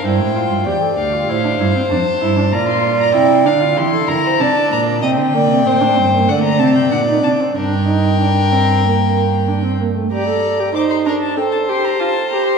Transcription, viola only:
\new Staff \with { instrumentName = "Viola" } { \time 4/4 \key g \minor \tempo 4 = 96 e'8 f'8 g'16 a'16 g'16 f'16 e'16 d'16 e'16 c'16 d'8 e'16 d'16 | f'4 e'8 d'16 f'16 e'4 d'4 | c'8 bes8 c'16 d'16 c'16 bes16 a8 c'8 d'16 ees'16 d'16 c'16 | d'8 ees'8 d'8 c'8 bes4 d'16 c'16 bes16 a16 |
g'16 a'8 g'16 ees'8 d'8 a'8 g'8 f'8 g'8 | }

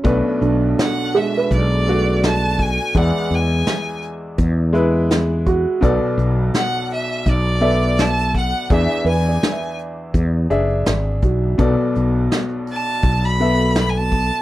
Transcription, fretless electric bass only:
\new Staff \with { instrumentName = "Fretless electric bass" } { \clef bass \time 4/4 \key b \dorian \tempo 4 = 83 b,,16 r16 b,,8 r4 b,,2 | e,16 r16 e,8 r4 e,2 | b,,16 r16 b,,8 r4 b,,2 | e,16 r16 e,8 r4 e,8 fis,,8 gis,,8 b,,8 |
b,,16 r16 b,,8 r4 b,,2 | }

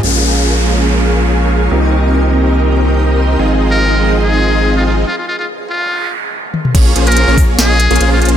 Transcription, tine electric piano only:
\new Staff \with { instrumentName = "Tine electric piano" } { \time 4/4 \key bes \dorian \tempo 4 = 143 <f aes bes des' aes'>4. <f aes bes des' aes'>2~ <f aes bes des' aes'>8 | <ees g bes c' f'>4. <ees g bes c' g'>2~ <ees g bes c' g'>8 | <f aes c' ees' aes'>4. <f aes c' ees' aes'>2~ <f aes c' ees' aes'>8 | r1 |
r1 | }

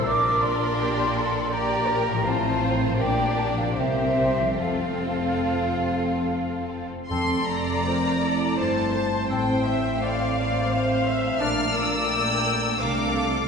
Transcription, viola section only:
\new Staff \with { instrumentName = "Viola section" } { \time 3/4 \key f \major \tempo 4 = 82 bes'2 d''8 bes'8 | c''8 c''8 d''4 c''4 | a'2~ a'8 r8 | a'4 c''8 d''8 c''4 |
c''8 e''8 d''4 c''8 e''8 | d''2 bes'8 a'8 | }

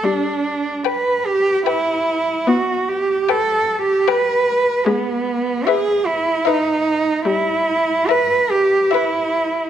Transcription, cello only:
\new Staff \with { instrumentName = "Cello" } { \time 3/4 \key g \major \tempo 4 = 74 d'4 b'8 g'8 e'4 | fis'8 g'8 \tuplet 3/2 { a'4 g'8 } b'4 | \key e \lydian b4 gis'8 e'8 dis'4 | e'4 b'8 g'8 e'4 | }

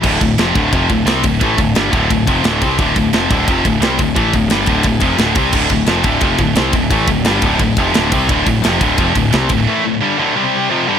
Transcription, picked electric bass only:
\new Staff \with { instrumentName = "Picked electric bass" } { \clef bass \time 4/4 \key d \minor \tempo 4 = 174 d,,8 d,,8 f,,8 d,,8 f,,8 d,,8 c,8 d,,8 | a,,8 d,,8 g,,8 d,,8 d,,8 f,,8 d,,8 c,8 | d,,8 d,,8 f,,8 d,,8 f,,8 d,,8 c,8 d,,8 | a,,8 d,,8 g,,8 d,,8 d,,8 f,,8 d,,8 c,8 |
d,,8 d,,8 f,,8 d,,8 f,,8 d,,8 c,8 d,,8 | a,,8 d,,8 g,,8 d,,8 d,,8 f,,8 d,,8 c,8 | d,,8 d,,8 f,,8 d,,8 f,,8 d,,8 c,8 d,,8 | r1 | }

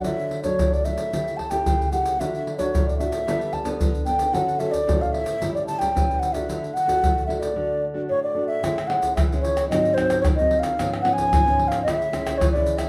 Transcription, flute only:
\new Staff \with { instrumentName = "Flute" } { \time 4/4 \key d \major \tempo 4 = 112 e''8. cis''8 d''16 e''4 a''16 g''8. fis''8 | e''8. cis''8 d''16 e''4 a''16 r8. g''8 | fis''8 e''16 d''8 f''16 e''8. d''16 a''16 g''8. fis''16 e''16~ | e''8 fis''4 e''16 d''4~ d''16 cis''16 d''8 e''16~ |
\key cis \phrygian e''8 fis''8 e''8 cis''8 dis''8 bis'8 cis''16 dis''8 f''16~ | f''8 fis''16 gis''4 eis''16 e''4 cis''16 d''8 e''16 | }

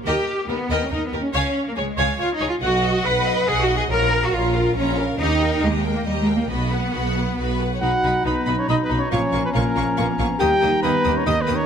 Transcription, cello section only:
\new Staff \with { instrumentName = "Cello section" } { \time 3/4 \key b \lydian \tempo 4 = 140 g'4 b8. cis'16 \tuplet 3/2 { dis'8 b8 cis'8 } | cis'8. ais16 gis4 \tuplet 3/2 { eis'8 dis'8 eis'8 } | fis'4 b'4 \tuplet 3/2 { gis'8 fis'8 gis'8 } | ais'8. fis'16 eis'4 cis'8 r8 |
dis'4 gis8. ais16 \tuplet 3/2 { g8 gis8 ais8 } | b2~ b8 r8 | b,8 b,8 b,8 b,8 b,8 b,8 | ais,8 ais,8 ais,8 ais,8 ais,8 ais,8 |
dis8 dis8 dis8 dis8 dis8 dis8 | }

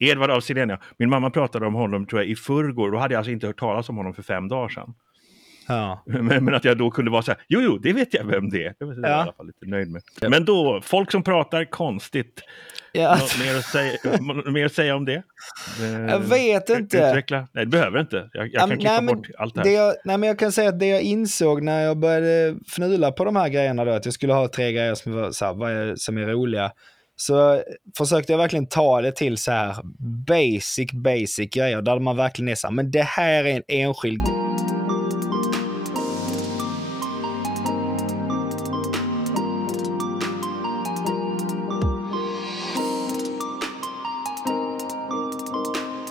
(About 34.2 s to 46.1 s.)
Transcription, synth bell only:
\new Staff \with { instrumentName = "Synth bell" } { \time 4/4 \key c \dorian \tempo 4 = 141 bes''4. d'''4 c'''4. | bes''4. d'''4 c'''8 bes''8 aes''8 | bes''4. d'''4 c'''4. | bes''4. d'''4 c'''8 bes''8 aes''8 |
bes''4. d'''4 c'''4. | bes''4. d'''4 c'''8 bes''8 aes''8 | bes''4. d'''4 c'''4. | }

